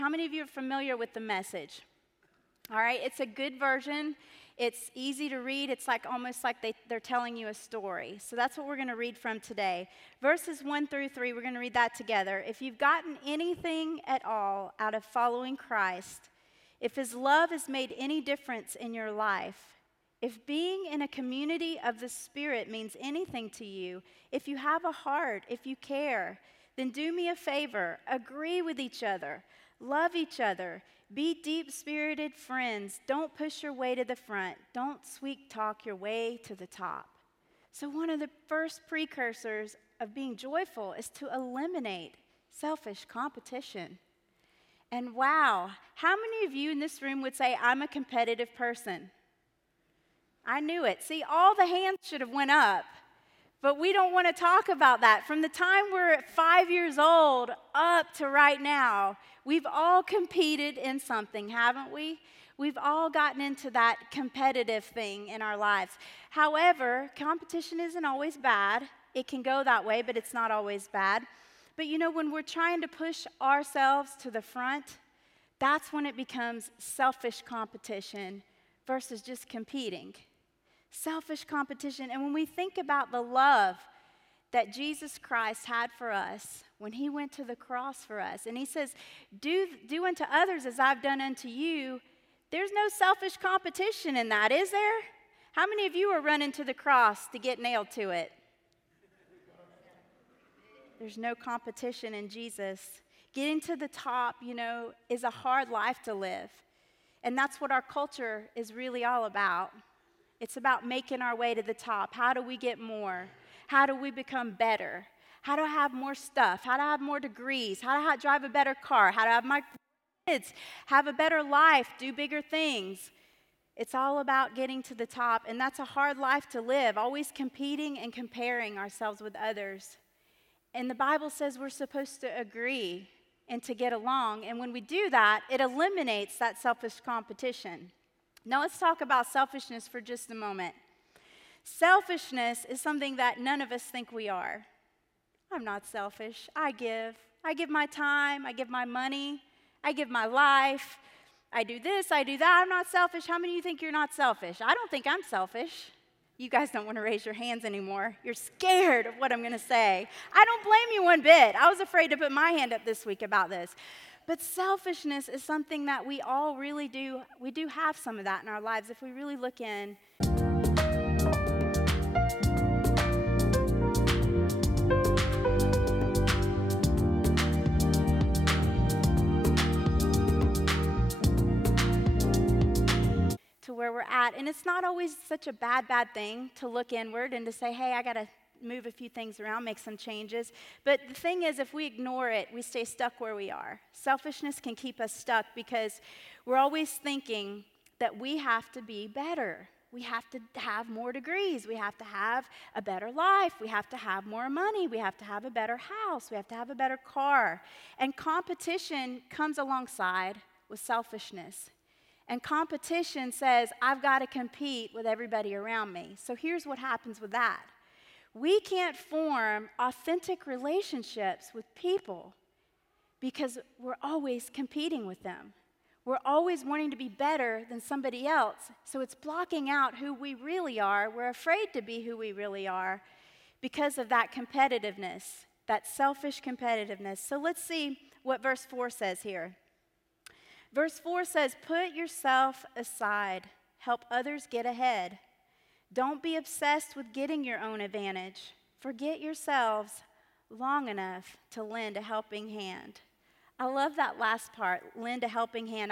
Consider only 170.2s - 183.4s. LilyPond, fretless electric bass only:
\new Staff \with { instrumentName = "Fretless electric bass" } { \clef bass \time 4/4 \key ees \major \tempo 4 = 109 ees,8 r16 ees,8 r16 ees,8 r16 ees,16 r16 ees,8 r16 bes,,16 r16 | bes,,8 r16 bes,,8 r16 bes,,8 r16 bes,,16 r16 bes,,8 r16 f,16 r16 | g,,8 r16 g,,8 r16 g,,8 r16 g,,16 r16 g,,8 r16 g,16 r16 | ees,8 r16 ees,8 r16 ees,8 r16 ees,16 r16 ees,8 r16 bes,,16 r16 |
ees,8 r16 ees,8 r16 ees,8 r16 ees,16 r16 ees,8 r16 bes,,16 r16 | bes,,8 r16 bes,,8 r16 bes,,8 r16 bes,,16 r16 bes,,8 r16 f,16 r16 | }